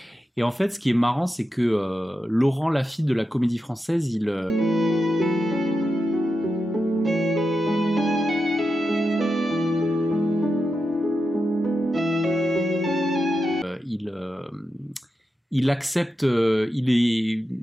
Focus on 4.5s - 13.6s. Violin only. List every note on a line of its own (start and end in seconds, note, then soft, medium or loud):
4.58 5.23 B4 loud
5.22 5.82 A4 medium
7.05 7.39 C#5 loud
7.38 7.99 B4 loud
7.97 8.30 G#5 loud
8.29 8.61 F#5 loud
8.59 9.22 E5 loud
9.20 9.81 D5 medium
11.94 12.25 E5 loud
12.24 12.85 C#5 loud
12.84 13.16 A5 loud
13.15 13.46 G#5 loud
13.45 13.62 F#5 loud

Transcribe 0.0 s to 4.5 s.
Et en fait ce qui est marrant c'est que euh, Laurent Lafitte de la Comédie Française il